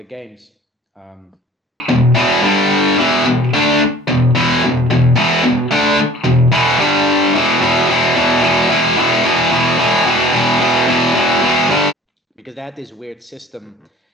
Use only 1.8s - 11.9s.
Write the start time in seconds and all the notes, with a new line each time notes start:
1.89 E2 B2
2.15 E2 B2 E3
2.42 G2 D3 G3
2.98 E2 B2 E3
3.26 E2 B2
3.54 D3 A3 D4
4.08 E2 B2
4.35 E2 B2 E3
4.63 E2 B2
4.90 E2 B2
5.16 E2 B2 E3
5.43 E2 B2
5.71 D3 A3 D4
6.24 E2 B2
6.52 E2 B2 E3
6.79 G2 D3 G3
7.34 E2 B2 E3
7.61 E2 B2 E3
7.88 E2 B2 E3
8.15 E2 B2 E3
8.42 E2 B2 E3
8.69 E2 B2 E3
8.97 E2 B2 E3
9.24 E2 B2 E3
9.51 E2 B2 E3
9.78 E2 B2 E3
10.05 E2 B2 E3
10.33 E2 B2 E3
10.60 E2 B2 E3
10.88 E2 B2 E3
11.14 E2 B2 E3
11.42 E2 B2 E3
11.69 G2 D3 G3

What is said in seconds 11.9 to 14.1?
because they had this weird system